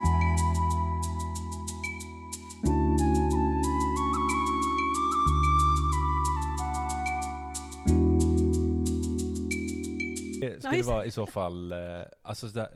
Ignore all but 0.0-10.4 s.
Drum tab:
SH |x-xxx-xxxxxxx-xx|x-xxx-xxxxxxx-xx|xxxxx-xxxxxxx-xx|x-xxx-xxxxxxx-xx|
CL |-x---------x----|----------x--x--|-x---------x----|----------x--x--|